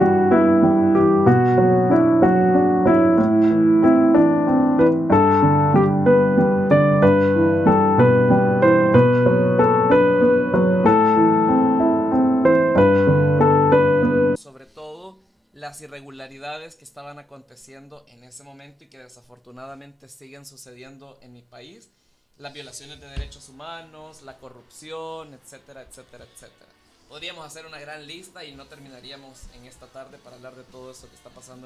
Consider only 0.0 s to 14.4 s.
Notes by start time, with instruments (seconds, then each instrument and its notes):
Already playing: upright piano G2 E3
0.00 upright piano G3, grand piano F#4
0.31 upright piano B3, grand piano E4
0.63 upright piano G3
0.95 upright piano E3, grand piano G4
1.26 upright piano B2, grand piano F#4
1.58 upright piano F#3
1.90 upright piano D4, grand piano E4
2.22 upright piano F#3, grand piano F#4
2.54 upright piano D4
2.86 upright piano F#3, grand piano E4
3.18 upright piano A2
3.50 upright piano E3
3.82 upright piano C4, grand piano E4
4.14 upright piano E3, grand piano D4
4.47 upright piano C4
4.78 upright piano E3, grand piano B4
5.10 upright piano G2, grand piano A4
5.42 upright piano D3
5.74 upright piano G3, grand piano G4
6.06 upright piano B3, grand piano B4
6.38 upright piano G3
6.71 upright piano D3, grand piano D5
7.02 upright piano G2, grand piano B4
7.35 upright piano E3
7.66 upright piano G3, grand piano A4
7.98 upright piano B2, grand piano B4
8.30 upright piano G3
8.62 upright piano E3, grand piano C5
8.94 upright piano B2, grand piano B4
9.26 upright piano F#3
9.58 upright piano B3, grand piano A4
9.90 upright piano D4, grand piano B4
10.21 upright piano B3
10.54 upright piano F#3
10.84 upright piano A2, grand piano A4
11.16 upright piano E3
11.48 upright piano C4
11.79 upright piano E4
12.11 upright piano C4
12.44 upright piano E3, grand piano C5
12.75 upright piano G2, grand piano B4
13.07 upright piano D3
13.39 upright piano B3, grand piano A4
13.72 upright piano D4, grand piano B4
14.03 upright piano B3